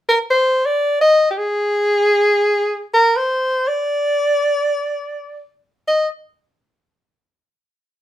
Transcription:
0.09 0.19 A#4 medium
0.31 0.67 C5 medium
0.66 1.01 D5 medium
1.01 1.27 D#5 loud
1.31 1.39 G4 medium
1.38 2.83 G#4 loud
2.94 3.18 A#4 loud
3.17 3.70 C5 medium
3.68 5.50 D5 medium
5.88 6.09 D#5 medium

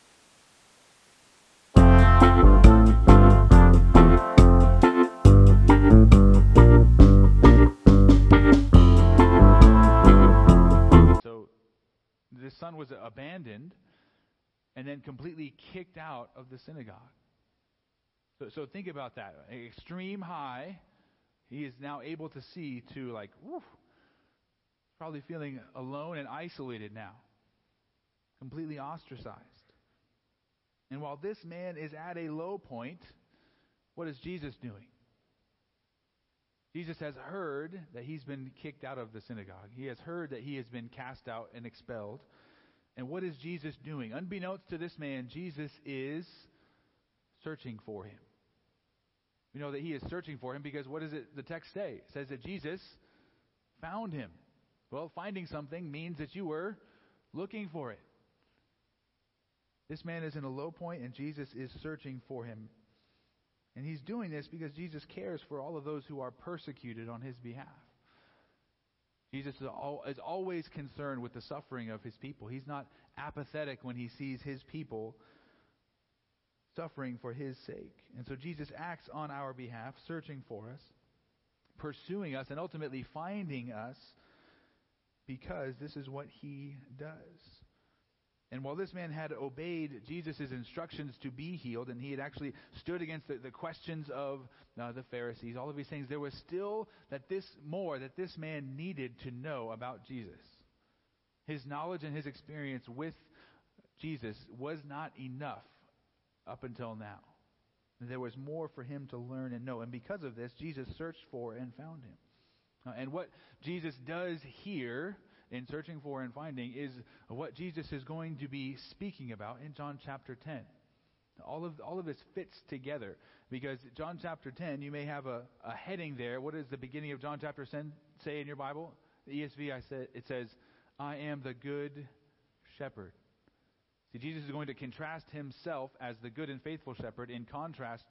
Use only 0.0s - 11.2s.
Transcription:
1.76 2.39 F1 loud
1.76 2.03 F2 medium
1.76 2.38 F3 loud
1.76 2.38 A3 loud
1.76 2.38 C4 loud
1.76 kick medium
1.76 closed hi-hat medium
1.98 closed hi-hat medium
2.20 2.39 C4 medium
2.20 2.40 F4 medium
2.20 2.40 A4 medium
2.20 closed hi-hat medium
2.42 2.64 G1 medium
2.42 2.56 G2 medium
2.42 2.60 A3 medium
2.42 2.60 C4 medium
2.42 2.60 F4 medium
2.64 3.04 A1 medium
2.64 2.90 A2 medium
2.64 2.82 C4 medium
2.64 2.82 F4 medium
2.64 2.81 A4 medium
2.64 kick medium
2.64 cross-stick loud
2.64 closed hi-hat medium
2.86 closed hi-hat medium
3.07 3.48 G1 loud
3.07 3.34 G2 medium
3.07 3.43 A3 medium
3.07 3.26 C4 medium
3.07 3.43 C4 medium
3.07 3.43 F4 medium
3.07 3.27 F4 medium
3.07 3.27 A4 medium
3.07 cross-stick medium
3.07 closed hi-hat medium
3.30 closed hi-hat soft
3.51 3.91 F1 medium
3.51 3.77 F2 medium
3.51 3.69 G3 medium
3.51 3.68 A#3 medium
3.51 3.68 D4 medium
3.51 kick loud
3.51 closed hi-hat medium
3.73 muted clean electric guitar stroke soft
3.73 closed hi-hat soft
3.94 4.14 E1 medium
3.94 4.08 E2 medium
3.94 4.78 F3 medium
3.94 4.78 A3 medium
3.94 4.78 C4 medium
3.94 4.13 C4 medium
3.94 4.14 F4 medium
3.94 4.14 A4 medium
3.94 closed hi-hat medium
4.17 closed hi-hat soft
4.38 4.78 F1 medium
4.38 4.64 F2 medium
4.38 kick loud
4.38 cross-stick loud
4.38 closed hi-hat medium
4.60 closed hi-hat soft
4.82 5.01 C4 medium
4.82 5.01 F4 medium
4.82 5.01 A4 loud
4.82 closed hi-hat medium
5.03 closed hi-hat soft
5.25 5.87 G1 loud
5.25 5.51 G2 medium
5.25 kick loud
5.25 closed hi-hat loud
5.47 closed hi-hat medium
5.68 5.87 D4 medium
5.68 5.88 G4 medium
5.68 5.88 A#4 medium
5.68 closed hi-hat medium
5.90 6.11 A1 medium
5.90 6.03 A2 medium
5.90 closed hi-hat soft
6.12 6.52 G1 medium
6.12 6.38 G2 medium
6.12 kick loud
6.12 cross-stick loud
6.12 closed hi-hat medium
6.34 closed hi-hat soft
6.56 6.96 A#1 medium
6.56 6.82 A#2 medium
6.56 6.75 D4 medium
6.56 6.75 G4 medium
6.56 6.75 A#4 medium
6.56 closed hi-hat medium
6.99 7.39 G1 medium
6.99 7.25 G2 medium
6.99 kick loud
6.99 snare medium
7.43 7.64 A#1 medium
7.43 7.56 A#2 medium
7.43 7.62 D4 medium
7.43 7.62 G4 loud
7.43 7.62 A#4 medium
7.43 snare medium
7.66 muted clean electric guitar stroke medium
7.86 8.70 G1 medium
7.86 8.13 G2 medium
7.86 kick loud
7.86 snare medium
8.09 snare medium
8.31 8.49 D4 medium
8.31 8.50 G4 medium
8.31 8.50 A#4 loud
8.31 floor tom loud
8.52 snare medium
8.73 9.36 F1 loud
8.73 8.99 F2 medium
8.73 11.20 A3 medium
8.73 11.20 C4 medium
8.73 11.20 E4 medium
8.73 kick medium
8.73 crash medium
8.97 closed hi-hat medium
9.18 9.36 C4 medium
9.18 9.37 F4 medium
9.18 9.37 A4 medium
9.18 closed hi-hat medium
9.39 9.62 G1 medium
9.39 9.52 G2 medium
9.61 10.01 A1 medium
9.61 9.87 A2 medium
9.61 kick loud
9.61 cross-stick loud
9.61 closed hi-hat medium
9.83 closed hi-hat medium
10.04 10.45 G1 loud
10.04 10.30 G2 medium
10.04 10.23 C4 medium
10.04 10.24 F4 medium
10.04 10.24 A4 medium
10.04 closed hi-hat medium
10.28 muted clean electric guitar stroke soft
10.47 10.88 F1 medium
10.47 10.74 F2 medium
10.47 kick loud
10.47 closed hi-hat medium
10.71 muted clean electric guitar stroke soft
10.71 closed hi-hat soft
10.92 11.12 E1 medium
10.92 11.05 E2 medium
10.92 11.10 C4 medium
10.92 11.11 F4 medium
10.92 11.11 A4 medium
10.92 closed hi-hat medium
11.15 closed hi-hat soft

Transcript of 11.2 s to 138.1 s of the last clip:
So the son was abandoned and then completely kicked out of the synagogue. So, so think about that. Extreme high. He is now able to see to like, whew, probably feeling alone and isolated now, completely ostracized. And while this man is at a low point, what is Jesus doing? Jesus has heard that he's been kicked out of the synagogue. He has heard that he has been cast out and expelled. And what is Jesus doing? Unbeknownst to this man, Jesus is searching for him. We know that he is searching for him because what does it, the text say? It says that Jesus found him. Well, finding something means that you were looking for it. This man is in a low point, and Jesus is searching for him. And he's doing this because Jesus cares for all of those who are persecuted on his behalf. Jesus is always concerned with the suffering of his people. He's not apathetic when he sees his people suffering for his sake. And so Jesus acts on our behalf, searching for us, pursuing us, and ultimately finding us because this is what he does. And while this man had obeyed Jesus' instructions to be healed, and he had actually stood against the, the questions of uh, the Pharisees, all of these things, there was still that this more that this man needed to know about Jesus. His knowledge and his experience with Jesus was not enough up until now. There was more for him to learn and know. And because of this, Jesus searched for and found him. Uh, and what Jesus does here in searching for and finding is what Jesus is going to be speaking about in John chapter 10. All of, all of this fits together because John chapter 10, you may have a, a heading there. What does the beginning of John chapter 10 say in your Bible? The ESV, I said, it says, I am the good shepherd. See, Jesus is going to contrast himself as the good and faithful shepherd in contrast